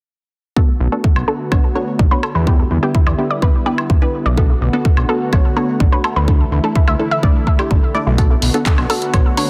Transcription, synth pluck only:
0.56 B3 D4 F#4 A4
0.92 B3 D4 F#4 A4
1.28 B3 D4 F#4 A4
1.52 B3 D4 F#4 C#5
1.75 B3 D4 F#4 C#5
2.11 B3 D4 F#4 C#5
2.47 B3 D4 E4 G4
2.83 B3 D4 E4 G4
3.19 B3 D4 E4 G4
3.42 B3 D4 E4 B4
3.66 B3 D4 E4 B4
4.02 B3 D4 E4 B4
4.38 B3 D4 F#4 A4
4.73 B3 D4 F#4 A4
5.09 B3 D4 F#4 A4
5.33 B3 D4 F#4 C#5
5.57 B3 D4 F#4 C#5
5.92 B3 D4 F#4 C#5
6.28 A3 D4 E4 A4
6.64 A3 D4 E4 A4
6.99 A3 D4 E4 A4
7.23 A3 D4 E4 D5
7.59 A3 D4 E4 G4
7.95 A3 D4 E4 D5
8.18 B3 D4 F#4 A4
8.54 B3 D4 F#4 A4
8.90 B3 D4 F#4 A4
9.14 B3 D4 F#4 C#5
9.37 B3 D4 F#4 C#5

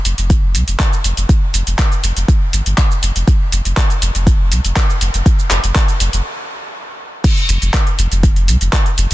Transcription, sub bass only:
0.05 F1
0.18 F1
0.55 C2
0.68 F1
1.04 F1
1.17 F1
1.54 F1
1.67 F1
2.04 F1
2.16 F1
2.53 G1
2.66 G1
3.03 F1
3.16 F1
3.52 F1
3.65 F1
4.02 F1
4.15 F1
4.51 C2
4.64 F1
5.01 F1
5.14 F1
5.51 F1
5.64 F1
6.00 F1
6.13 F1
7.49 F1
7.62 F1
7.99 F1
8.12 F1
8.48 C2
8.61 F1
8.98 F1

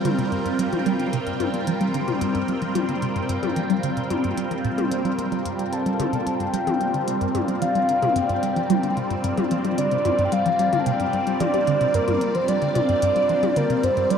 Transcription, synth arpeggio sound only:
0.05 D3
0.19 C3
0.32 G2
0.46 G2
0.59 G3
0.73 F3
0.86 G3
1.00 D3
1.13 C3
1.27 G2
1.40 G2
1.54 G3
1.67 F3
1.81 G3
1.94 D3
2.08 C3
2.21 G2
2.35 G2
2.49 G3
2.62 F3
2.75 G3
2.89 D3
3.02 C3
3.16 G2
3.29 G2
3.43 G3
3.56 F3
3.70 G3
3.84 D3
3.97 C3
4.11 G2
4.24 G2
4.37 G3
4.51 F3
4.65 A#2
4.78 A#3
4.92 G3
5.05 G3
5.19 A#3
5.32 G3
5.45 G2
5.59 G3
5.73 F3
5.86 G3
6.00 D3
6.13 C3
6.27 G2
6.40 G2
6.54 G3
6.67 F3
6.81 G3
6.94 D3
7.08 C3
7.21 G2
7.35 G2
7.48 G3
7.62 F3
7.75 G3
7.89 D3
8.02 C3
8.16 G2
8.29 G2
8.43 G3
8.56 F3
8.70 G3
8.84 D3
8.97 C3
9.11 G2
9.24 G2
9.38 G3
9.51 F3
9.65 G3
9.78 D3
9.92 C3
10.05 G2
10.19 G2
10.32 G3
10.46 F3
10.59 G3
10.73 D3
10.86 C3
11.00 G2
11.13 G2
11.27 G3
11.41 F3
11.54 G3
11.68 D3
11.81 C3
11.94 G2
12.08 G2
12.22 G3
12.35 F3
12.49 G3
12.62 D3
12.76 C3
12.89 G2
13.03 G2
13.16 G3
13.30 F3
13.43 G3
13.57 D3
13.70 C3
13.84 G2
13.97 G2
14.11 G3

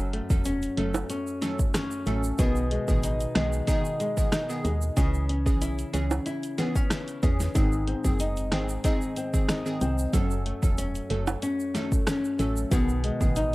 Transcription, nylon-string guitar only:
Already playing: F#2
0.13 A3
0.45 C#4
0.78 A3
1.10 C#4
1.42 A3
1.75 C#4
2.07 A3
2.39 B2
2.71 G#3
3.04 D#4
3.36 G#3
3.68 D#4
4.00 G#3
4.32 D#4
4.64 G#3
4.97 C#3
5.29 C#4
5.62 E4
5.94 C#4
6.26 E4
6.58 B3
6.75 C#4
6.91 E4
7.23 C#4
7.56 G#2
7.88 C4
8.20 D#4
8.52 C4
8.85 D#4
9.17 C4
9.49 D#4
9.81 C4
10.14 F#2
10.46 A3
10.78 C#4
11.10 A3
11.43 C#4
11.75 A3
12.07 C#4
12.40 A3
12.72 B2
13.04 G#3
13.36 D#4

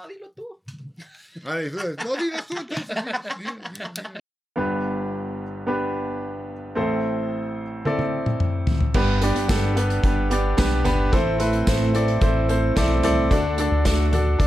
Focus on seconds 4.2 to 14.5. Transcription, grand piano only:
4.56 G1 G2 B3 D4 G4 B4
5.67 B3 D4 G4 B4
6.75 A1 A2 C4 E4 A4 C5
7.85 C4 E4 A4 D5
8.95 G2 B3 D4 G4 B4
9.21 B3 D4 G4 D5
9.48 B3 D4 G4 A4
9.76 B3 D4 G4 B4
10.03 B3 D4 G4 B4
10.31 B3 D4 G4 D5
10.57 B3 D4 G4 B4
10.84 B3 D4 G4 B4
11.12 A2 C4 E4 A4 C5
11.38 C4 E4 A4 B4
11.66 C4 E4 A4 C5
11.94 C4 E4 A4 D5
12.21 C4 E4 A4 C5
12.49 C4 E4 A4 C5
12.76 C4 E4 A4 D5
13.03 C4 E4 A4 D5
13.31 D3 D4 F#4 A4 D5
13.59 D4 F#4 A4 D5
13.85 D4 F#4 A4 D5
14.12 D4 F#4 A4 D5
14.38 D4 F#4 A4 D5

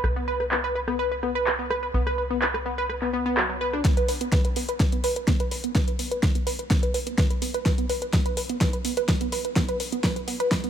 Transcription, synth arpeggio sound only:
0.04 B4
0.16 B3
0.28 B4
0.40 B4
0.52 B3
0.64 B4
0.75 B4
0.88 B3
0.99 B4
1.12 B4
1.23 B3
1.35 B4
1.47 B4
1.59 B3
1.70 B4
1.83 B4
1.94 B3
2.07 B4
2.18 B4
2.31 B3
2.42 B4
2.54 B4
2.66 B3
2.78 B4
2.90 B4
3.02 B3
3.13 B3
3.26 B3
3.37 F#3
3.50 F#3
3.61 B4
3.73 D4
3.85 B3
3.97 B4
4.09 B4
4.21 B3
4.32 B4
4.45 B4
4.56 B3
4.69 B4
4.80 B4
4.93 B3
5.04 B4
5.16 B4
5.28 B3
5.40 B4
5.52 B4
5.64 B3
5.75 B4
5.88 B4
5.99 B3
6.11 B4
6.23 B4
6.35 B3
6.47 B4
6.59 B4
6.70 B3
6.83 B4
6.94 B4
7.07 B3
7.18 B4
7.30 B4
7.42 B3
7.54 B4
7.66 B4
7.78 B3
7.90 B4
8.02 B4
8.13 B3
8.26 B4
8.37 B4
8.50 B3
8.61 B4
8.73 B4
8.85 B3
8.97 B4
9.09 B4
9.21 B3
9.32 B4
9.45 B4
9.56 B3
9.69 B4
9.80 B4
9.92 B3
10.04 B4
10.16 B4
10.28 B3
10.40 B4
10.51 B4
10.64 B3

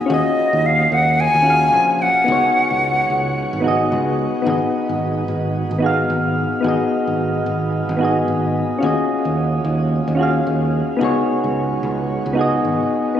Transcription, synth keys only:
Already playing: B3 D#4 F#4 G#4 D#5
0.06 C#4 F4 F#4
0.12 G#4 D#5
1.42 C#4 F4 F#4
1.48 G#4 F5
2.24 B3 D#4 F#4
2.30 G#4 C#5
3.60 B3 D#4 F#4
3.66 G#4 D#5
4.42 B3 D#4 F#4
4.48 G#4 D#5
5.78 B3 D#4 F#4
5.84 G#4 F5
6.61 B3 D#4 F#4
6.66 G#4 D#5
7.97 B3 D#4 F#4
8.03 G#4 D#5
8.78 C#4 F4 F#4
8.84 G#4 D#5
10.15 C#4 F4 F#4
10.21 G#4 F5
10.97 B3 D#4 F#4
11.02 G#4 C#5
12.33 B3 D#4 F#4
12.39 G#4 D#5
13.15 B3

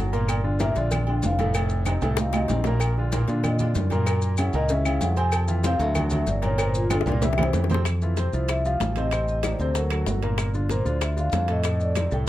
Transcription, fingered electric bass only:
Already playing: G1
0.76 A#1
1.23 F1
2.02 C2
2.50 A#1
3.28 A#2
3.75 F#2
4.54 C#2
5.01 F2
5.79 D2
6.27 G1
7.06 C2
7.53 F2
8.33 C2
8.80 A1
9.59 D2
10.07 G1
10.86 D2
11.33 F2
12.12 C2

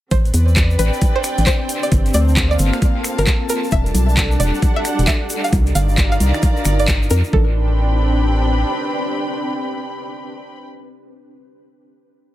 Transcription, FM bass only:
0.11 A1
0.34 E2
0.79 A1
1.38 A1
1.92 G1
2.14 D2
2.59 G1
3.19 G1
3.72 E1
3.95 B1
4.40 E1
4.99 E1
5.53 C2
5.75 G1
6.20 C2
6.65 G1
7.11 F2
7.33 A1

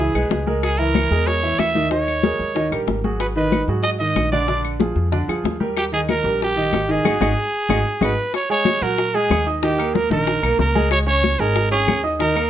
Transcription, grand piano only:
Already playing: E3
0.00 E4 E5
0.15 G#3 G#4 B4
0.46 G#3 G#4 A#4
0.79 E3 E4 E5
0.94 E3 E4 E5
1.11 G#3 G#4 A#4
1.43 E3 E4 E5
1.75 D#3 D#4 D#5
1.91 D#3 D#4 D#5
2.23 G#3 G#4 A#4
2.55 D#3 D#4 D#5
2.72 G3 G4 A#4
3.04 F#3 F#4 G#4
3.36 D#3 D#4 D#5
3.52 D#3 D#4 D#5
3.68 F#3 F#4 G#4
4.00 D#3 D#4 D#5
4.32 D3 D4 D5
4.48 D3 D4 D5
4.80 F3 F4 G#4
5.12 D3 D4 D5
5.28 F3 F4 G#4
5.60 G3 G4 A#4
5.92 D#3 D#4 D#5
6.09 D#3 D#4 D#5
6.24 G3 G4 A#4
6.56 D#3 D#4 D#5
6.88 D#3 D#4 D#5
7.05 D#4 F#4 G#4
7.21 D#4 F#4 G#4
7.69 D#4 F#4 G#4
8.01 D#4 F#4 G#4
8.49 G#3 G#4 G#5
8.82 F#3 F#4 F#5
9.14 G#3 G#4 G#5
9.46 D#4 D#5 D#6
9.62 D#3 D#4 D#5
9.78 A#3 A#4 A#5
10.10 D#3 D#4 D#5
10.43 A#3 A#4 A#5
10.75 G#3 G#4 G#5
11.06 C#4 C#5 C#6
11.40 G#3 G#4 G#5
11.71 C#4 C#5 C#6
12.03 D#4 D#5 D#6
12.19 D#3 D#4 D#5
12.36 A#3 A#4 A#5

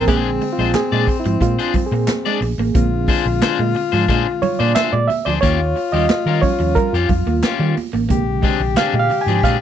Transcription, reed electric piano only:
0.07 D3 G#3 C4 G#4
0.53 F4
0.75 G#4
1.20 E4
1.42 F4
1.86 G#4
2.74 D3 G#3 C4
4.42 C#5
4.59 D5
4.75 E5
4.93 D5
5.08 E5
5.25 D5
5.41 C#5
5.92 D#5
6.42 F3 G3 C#4 C#5
6.75 A#4
6.93 F4
8.09 C3 D3 G#3
8.77 F5
8.99 F5
9.21 G#5
9.44 F5

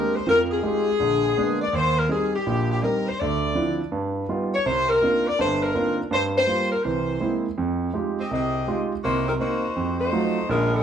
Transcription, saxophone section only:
Already playing: A#4
0.16 C5
0.29 A#4
0.52 G#4
1.62 D5
1.75 C5
1.98 A#4
2.11 G#4
2.36 G4
2.71 G4
2.81 G#4 A#4
3.07 C5
3.19 D5
4.54 C#5
4.66 C5
4.90 A#4
5.27 D5
5.40 C5
5.63 A#4
6.13 C5
6.37 C5
6.72 A#4
6.84 C5
8.20 C4 G4 G#4 D#5
8.33 C4 G4 G#4 D#5
9.04 A#3 D#4 F#4 C5
9.28 F#3 C4 D#4 A#4
9.40 A#3 D#4 F#4 C5
9.99 A3 D#4 F#4 C5
10.50 G#3 C#4 F4 A#4
10.74 G#3 C#4 F4 A#4

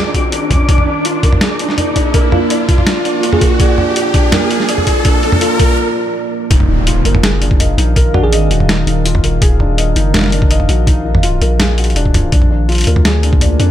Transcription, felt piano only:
Already playing: D4 D#4 F4 F#4 G#4 A#4 D#5
0.14 F#4
0.32 D4
0.51 F4
0.69 D4
0.87 D4
1.05 F4
1.23 A#4
1.41 G#4
1.59 D4
1.77 D5
1.96 D4
2.14 A#4
2.32 D4
2.50 D5
2.69 F4
2.86 D4
3.05 D4
3.23 F4
3.41 A#4
3.60 G#4
3.78 D4
3.96 D5
4.14 D4
4.32 A#4
4.50 D4
4.69 D5
4.87 F4
5.05 D4
5.23 D4
5.41 F4
5.59 A#4
6.50 D#4
6.69 D#4
6.87 F4
7.05 A#4
7.23 G#4
7.41 D4
7.59 D#5
7.78 D#4
7.96 A#4
8.14 D4
8.32 D#5
8.51 F#4
8.69 D#4
8.87 D#4
9.05 F4
9.23 A#4
9.42 G#4
9.60 D4
9.78 D#5
9.96 D#4
10.14 A#4
10.32 D4
10.50 D#5
10.69 F#4
10.87 D#4
11.05 D#4
11.23 F4
11.41 A#4
11.60 G#4
11.78 F#4
11.96 D4
12.14 F4
12.32 D4
12.51 D4
12.68 F4
12.87 A#4
13.05 G#4
13.23 D4
13.41 D5
13.60 D4

